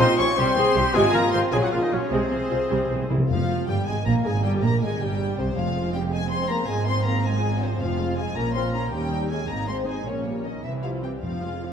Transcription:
Already playing: cello section F4
0.00 viola section C#3 C#4, french horn section C4, clarinet C5, oboe C5, violin section C6
0.19 double bass section A#1, viola section G3 G4, french horn section C#4, clarinet C#5, oboe C#5, violin section C#6
0.37 double bass section C2, viola section C3 G3, french horn section C4, cello section G4, clarinet C5, oboe C5, violin section C6
0.57 double bass section C2, viola section E3 C4, cello section G#4
0.75 double bass section C2, viola section G3 E4, cello section G4
0.94 double bass section G#1, viola section C3 G#3, french horn section G#3, cello section F4, clarinet G#4, oboe G#4, violin section G#5
1.13 double bass section G#1, viola section F3 C4, french horn section A#3, clarinet A#4, oboe A#4, violin section A#5
1.32 double bass section G#1, viola section G#3 F4, french horn section C4, clarinet C5, oboe C5, violin section C6
1.52 double bass section A#1, viola section C#3 F#3, french horn section G#3, oboe G#4, clarinet G#4, violin section G#5
1.62 french horn section F#3, clarinet F#4, oboe F#4, violin section F#5
1.72 double bass section A#1, viola section C#3 A#3, french horn section F3, clarinet F4, oboe F4, violin section F5
1.82 french horn section D#3, clarinet D#4, oboe D#4, violin section D#5
1.91 double bass section A#1, french horn section C#3, viola section F#3 C#4, clarinet C#4, oboe C#4, violin section C#5
2.11 double bass section C2, viola section C3 G#3, french horn section C3, clarinet C4, oboe C4, cello section G#4, violin section C5
2.31 double bass section C2, viola section F3 C4
2.51 double bass section C2, viola section G#3 F4
2.71 double bass section C2, viola section C3 G3, timpani C3
2.79 timpani C3
2.86 timpani C3
2.90 double bass section C2, timpani C3, viola section E3 C4
3.02 timpani C3
3.10 double bass section C2, timpani C3, viola section G3 E4
3.18 timpani C3
3.29 double bass section F1, timpani F2, cello section F2, viola section F3, french horn section F3, violin section F4 F5
3.68 double bass section G1, cello section G2, french horn section G3, viola section G3, violin section G4 G5
3.87 double bass section G#1, cello section G#2, french horn section G#3, viola section G#3, violin section G#4 G#5
4.06 double bass section A#1, cello section A#2, viola section A#3, french horn section A#3, violin section A#4 A#5
4.26 double bass section G#1, cello section G#2, viola section G#3, french horn section G#3, violin section G#4 G#5
4.44 double bass section G1, cello section G2, french horn section G3, viola section G3, violin section G4 G5
4.63 double bass section A#1, cello section A#2, french horn section A#3, viola section A#3, violin section A#4 A#5
4.82 double bass section G#1, cello section G#2, viola section G#3, french horn section G#3, violin section G#4 G#5
5.01 double bass section G1, cello section G2, french horn section G3, viola section G3, violin section G4 G5
5.38 double bass section C2, cello section C2, french horn section C3, viola section C3, violin section C4 C5
5.56 double bass section F1, timpani F2, cello section F2, french horn section F3, viola section G#3 C4, violin section F4 F5
5.93 french horn section G3, violin section G4 G5
6.12 french horn section G#3, violin section G#4 G#5
6.30 french horn section C4, violin section C5 C6
6.49 french horn section A#3, violin section A#4 A#5
6.68 double bass section G#1, cello section G#2, viola section F3, french horn section G#3, violin section G#4 G#5
6.87 french horn section C4, violin section C5 C6
7.05 french horn section A#3, violin section A#4 A#5
7.24 french horn section G#3, violin section G#4 G#5
7.62 french horn section C3, violin section C4 C5
7.81 double bass section F1, cello section F2, french horn section F3, viola section F3 C4, violin section F4 F5
8.00 viola section G#3 F4
8.18 viola section F3 C4, french horn section G#3, violin section G#4 G#5
8.36 double bass section A#1, cello section A#2, viola section F3 C#4, french horn section A#3, violin section A#4 A#5
8.55 viola section A#3 F4, french horn section C4, violin section C5 C6
8.73 viola section F3 C#4, french horn section A#3, violin section A#4 A#5
8.92 double bass section D#2, cello section D#2, french horn section G3, viola section G3 C#4, violin section G4 G5
9.12 viola section A#3 D#4
9.31 viola section G3 C#4, french horn section G#3, violin section G#4 G#5
9.49 double bass section G#1, cello section G#2, french horn section A#3, viola section C4 D#4, violin section A#4 A#5
9.68 viola section G#3 C4, french horn section C4, violin section C5 C6
9.87 french horn section G#3, viola section C4 D#4, violin section G#4 G#5
10.06 double bass section A#1, cello section A#2, french horn section C#3, viola section A#3 C#4, violin section C#4 C#5
10.25 viola section G3 A#3
10.45 french horn section D#3, viola section A#3 C#4, violin section D#4 D#5
10.64 double bass section C2, cello section C3, french horn section E3, viola section E3 C4, violin section E4 E5
10.83 french horn section F3, viola section G3 E4, violin section F4 F5
11.03 viola section E3 C4, french horn section G3, violin section G4 G5
11.23 double bass section F1, timpani F2, cello section F2, viola section F3 C4, french horn section F3, violin section F4 F5
11.43 viola section G#3 F4
11.64 viola section F3 C4

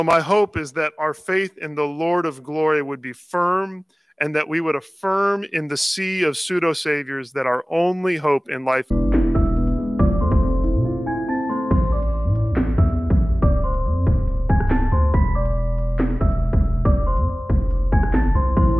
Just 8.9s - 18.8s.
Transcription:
Already playing: 808-style bass E1, grand piano E3 G#3 B3, celesta D5 D6
8.92 grand piano D4, closed hi-hat
9.03 808-style bass G#1
9.13 grand piano E4, snare, clap, closed hi-hat
9.19 808-style bass E1
9.35 808-style bass E1, grand piano D4, celesta E5 E6, kick
9.46 closed hi-hat
9.57 grand piano B3, closed hi-hat
9.67 closed hi-hat
9.78 grand piano G#3
9.99 808-style bass F1, grand piano F3, celesta D5 D6, kick, closed hi-hat
10.21 808-style bass F2, grand piano A3, celesta C5 C6
10.31 808-style bass F1, kick, closed hi-hat
10.42 grand piano C4
10.64 grand piano E4, closed hi-hat
10.74 808-style bass C3
10.85 grand piano F4
11.06 grand piano E4, celesta G#5 G#6
11.28 grand piano C4, celesta A5 A6
11.49 grand piano A3, celesta C5 C6
11.71 808-style bass A1, celesta C5 C6, kick, closed hi-hat, crash
11.92 celesta D5 D6
12.03 closed hi-hat
12.25 808-style bass A2
12.35 closed hi-hat
12.51 808-style bass A1
12.56 snare, clap, closed hi-hat
12.78 808-style bass E2, celesta E5 E6, kick
12.89 closed hi-hat
13.10 808-style bass A1, kick, closed hi-hat
13.42 808-style bass D1, celesta D5 D6, kick, closed hi-hat
13.64 celesta C5 C6
13.74 closed hi-hat
13.85 808-style bass F2
14.07 808-style bass D1, kick, closed hi-hat
14.28 closed hi-hat
14.49 808-style bass C1, celesta G#5 G#6, kick
14.60 cross-stick, closed hi-hat
14.67 celesta A5, snare, clap, closed hi-hat
14.71 celesta A6, closed hi-hat
14.92 808-style bass D2, celesta C5 C6, closed hi-hat
15.14 808-style bass E1, celesta B5 B6, kick, closed hi-hat
15.35 celesta D5 D6
15.45 closed hi-hat
15.78 closed hi-hat
15.99 snare, clap, closed hi-hat
16.21 808-style bass E1, celesta E5 E6, kick
16.32 closed hi-hat
16.53 808-style bass E1, kick, closed hi-hat
16.85 808-style bass F1, celesta D5 D6, kick, closed hi-hat
17.07 celesta C5 C6
17.17 808-style bass F2, closed hi-hat
17.50 808-style bass F1, kick, closed hi-hat
17.71 closed hi-hat
17.92 808-style bass F1, celesta G#5 G#6, kick
18.03 cross-stick, closed hi-hat
18.10 808-style bass A1, snare, clap, closed hi-hat
18.14 celesta A5 A6, closed hi-hat
18.24 808-style bass F1
18.35 808-style bass C2, celesta C5 C6, closed hi-hat
18.57 808-style bass A1, grand piano A2, celesta C5 C6, kick, closed hi-hat

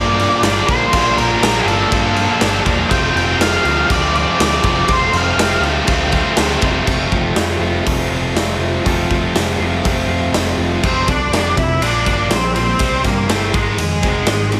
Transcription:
Already playing: picked electric bass G2, distorted electric guitar A#2 F3 A#3 D4 F4, lead electric guitar D5
0.18 distorted electric guitar A#3 D4 F4, crash
0.42 picked electric bass G1, distorted electric guitar A#2 F3 A#3 D4 F4, lead electric guitar D5, snare, crash
0.67 picked electric bass A#1, distorted electric guitar A#3 D4, lead electric guitar C5, kick, crash
0.72 distorted electric guitar F3
0.92 picked electric bass A#1, distorted electric guitar A#2 F3 A#3 D4 F4, kick, crash
1.18 picked electric bass A#1, distorted electric guitar A#3 D4 F4, lead electric guitar A#4, crash
1.41 picked electric bass A#1, distorted electric guitar A#2 F3 A#3 D4 F4, lead electric guitar A#4, snare, crash
1.59 lead electric guitar G4
1.65 picked electric bass G1, distorted electric guitar F3 A#3 D4 F4, lead electric guitar A4, crash
1.69 distorted electric guitar A#3
1.92 picked electric bass G2, kick, crash
2.16 distorted electric guitar A#3 D4 F4, crash
2.39 picked electric bass G1, distorted electric guitar A#2 F3 A#3 D4, snare, crash
2.43 distorted electric guitar A#3 D4 F4
2.65 picked electric bass E1, distorted electric guitar F3 A#3 D4, kick, crash
2.89 picked electric bass F1, distorted electric guitar F2 C3 F3 A3 C4, lead electric guitar G5, kick, crash
2.93 distorted electric guitar F4
3.15 picked electric bass F1, distorted electric guitar F3 A3 C4 F4, lead electric guitar G5, crash
3.39 picked electric bass F1, distorted electric guitar C3 F3 A3 C4, lead electric guitar F5, snare, crash
3.43 distorted electric guitar F4
3.64 picked electric bass D2, distorted electric guitar F3 A3 C4 F4, crash
3.90 picked electric bass D2, lead electric guitar D5, kick, crash
4.14 distorted electric guitar F3 A3 C4 F4, lead electric guitar D5, crash
4.37 picked electric bass D2, distorted electric guitar F2 C3 F3 A3 C4 F4, snare, crash
4.44 lead electric guitar D5
4.63 picked electric bass F1, distorted electric guitar F3 A3 C4, kick, crash
4.87 picked electric bass F1, distorted electric guitar F2 C3 F3 A3 C4, kick, crash
4.91 distorted electric guitar C4 F4, lead electric guitar C5
5.13 picked electric bass F1, distorted electric guitar F3 A3 C4 F4, lead electric guitar F5, crash
5.36 picked electric bass F1, distorted electric guitar C3 F3 A3 C4, snare, crash
5.41 distorted electric guitar F4
5.61 picked electric bass D2, distorted electric guitar A3 C4 F4, crash
5.65 distorted electric guitar F3
5.87 picked electric bass D2, kick, crash
6.12 distorted electric guitar F3 A3 C4 F4, kick, crash
6.36 picked electric bass D2, distorted electric guitar F2 C3 F3 A3 C4 F4, snare, crash
6.61 picked electric bass F1, distorted electric guitar F3 A3 C4, kick, crash
6.85 picked electric bass F1, distorted electric guitar F2 C3 F3 A3 C4, clean electric guitar F2, kick, crash
6.89 distorted electric guitar C4 F4 A4
7.11 picked electric bass F1, clean electric guitar A3, kick
7.35 picked electric bass F2, clean electric guitar C4, snare, open hi-hat
7.59 picked electric bass F1, distorted electric guitar F3 A3 C4, clean electric guitar F4
7.63 distorted electric guitar F2 C3
7.85 picked electric bass F1, clean electric guitar C4, kick, open hi-hat
8.10 picked electric bass F1, clean electric guitar F4
8.35 picked electric bass F1, distorted electric guitar F2 C3 F3 A3 C4, clean electric guitar A3, snare, open hi-hat
8.58 picked electric bass F1, clean electric guitar F3
8.84 picked electric bass F1, clean electric guitar F2, distorted electric guitar F2 C3 F3 A3 C4 F4 A4, kick, open hi-hat
9.09 picked electric bass F1, clean electric guitar A3, kick
9.33 picked electric bass F1, clean electric guitar C4, snare, open hi-hat
9.58 picked electric bass F1, distorted electric guitar F3 A3 C4, clean electric guitar F4
9.62 distorted electric guitar F2 C3
9.83 picked electric bass F1, clean electric guitar C4, kick, open hi-hat
10.07 picked electric bass F2, clean electric guitar F4
10.32 picked electric bass F1, distorted electric guitar F2 C3 F3, clean electric guitar A3, snare, open hi-hat
10.37 distorted electric guitar A3 C4
10.58 picked electric bass F1, clean electric guitar F3
10.83 picked electric bass F1, distorted electric guitar F2 C3 F3, clean electric guitar F3, lead electric guitar C4, kick, crash
11.08 picked electric bass C2, distorted electric guitar F2 C3, lead electric guitar D4, clean electric guitar A4, kick, ride
11.31 picked electric bass F1, distorted electric guitar F2 C3 F3, clean electric guitar D4, snare, ride
11.57 picked electric bass F1, distorted electric guitar F2 C3, clean electric guitar C4, lead electric guitar E4, kick, ride
11.79 picked electric bass A#1, clean electric guitar A#2, distorted electric guitar A#2 F3, lead electric guitar D4, ride
11.83 distorted electric guitar A#3
12.05 picked electric bass G1, distorted electric guitar A#2 F3 A#3, clean electric guitar A#3, lead electric guitar D4, kick, ride
12.29 picked electric bass A#1, distorted electric guitar A#2 F3, lead electric guitar C4, clean electric guitar D4, snare, ride
12.54 distorted electric guitar A#2 F3, clean electric guitar A#3, lead electric guitar C4, ride
12.79 picked electric bass C2, distorted electric guitar C3 G3 C4, clean electric guitar C3, kick, ride
13.03 picked electric bass G2, distorted electric guitar C3 G3, lead electric guitar A#3, clean electric guitar G4, kick, ride
13.27 picked electric bass G1, distorted electric guitar C3 G3 C4, lead electric guitar A3, clean electric guitar E4, snare, ride
13.53 picked electric bass G#1, distorted electric guitar G#2 D#3 G#3, clean electric guitar G#3, lead electric guitar G#3, kick, ride
13.77 picked electric bass F2, distorted electric guitar G#2 D#3, clean electric guitar G#3, ride
14.03 picked electric bass F1, distorted electric guitar G#2 D#3 G#3, clean electric guitar C4, kick, ride
14.26 picked electric bass G#1, distorted electric guitar G#2 D#3, clean electric guitar D#4, snare, ride
14.52 distorted electric guitar G#2 D#3, clean electric guitar C4, ride

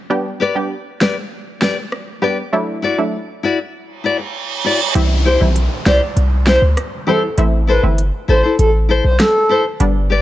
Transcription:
Already playing: downlifter
0.10 synth stab G3 B3 D4 G4
0.40 nylon-string guitar G4 B4 D5
0.55 synth stab G3 B3 D4 G4
1.00 nylon-string guitar G4 B4 D5, snare
1.61 nylon-string guitar G4 B4 D5, snare
1.92 cross-stick
2.22 synth stab G3 B3 D4 G4, nylon-string guitar G4 B4 D5
2.52 synth stab F#3 A3 D4 E4
2.82 nylon-string guitar E4 F#4 D5
2.98 synth stab F#3 A3 D4 E4
3.43 nylon-string guitar E4 F#4 D5
3.74 reverse cymbal
4.04 nylon-string guitar E4 F#4 D5
4.19 muted nylon-string guitar stroke
4.64 nylon-string guitar E4 F#4 D5
4.95 808-style bass C2, synth stab E3 G3 C4 E4, closed hi-hat, downlifter
5.25 nylon-string guitar E4 G4 C5, soft synth lead C5
5.40 808-style bass B1, synth stab E3 G3 C4 E4
5.56 closed hi-hat
5.86 808-style bass C2, nylon-string guitar E4 G4 C5, soft synth lead D5, snare
6.17 808-style bass C2, closed hi-hat
6.46 nylon-string guitar E4 G4 C5, soft synth lead C5, snare
6.62 808-style bass D2
6.77 cross-stick, closed hi-hat
7.07 synth stab E3 G3 C4 E4, nylon-string guitar E4 G4 C5, soft synth lead A4
7.38 808-style bass A1, synth stab E3 A3 C4 E4, closed hi-hat
7.67 nylon-string guitar E4 A4 C5, soft synth lead B4
7.83 808-style bass G1, synth stab E3 A3 C4 E4
7.98 closed hi-hat
8.28 808-style bass A1, nylon-string guitar E4 A4 C5, soft synth lead C5
8.43 nylon-string guitar E4 A4 C5
8.59 808-style bass A1, soft synth lead A4, closed hi-hat
8.89 nylon-string guitar E4 A4 C5
9.04 808-style bass B1, soft synth lead C5
9.20 soft synth lead A4, cross-stick, snare, closed hi-hat
9.49 nylon-string guitar E4 A4 C5
9.80 808-style bass G1, synth stab D3 G3 B3 D4, closed hi-hat
10.10 nylon-string guitar G4 B4 D5

